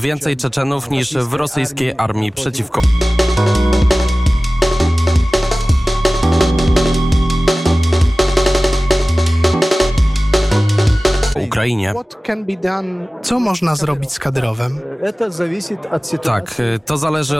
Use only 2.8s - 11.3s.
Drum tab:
RD |x-x-x-x-x-x-x-x-|x-x-x-x-x-x-x--x|x-x-x-x-x-x-x-x-|x-x-x-x-x-x-x-xx|
HH |----------------|--------------o-|----------------|----------------|
SD |--o-oo-o--o-oo--|----ooo--o--ooo-|--o-oo-oo-o-oo--|----ooo--o--oooo|
BD |o----------o----|o---------o-----|o----------o----|o---------o-----|

RD |xxx-x-x-x-x-xxx-|x-x-x-x-x-x-x---|
HH |----------------|--------------o-|
SD |ooo-oo-o--o-ooo-|----ooo--o--ooo-|
BD |----------------|o---------o-----|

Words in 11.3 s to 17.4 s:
Ukrainie. Co można zrobić z Kadyrowem? Tak, to zależy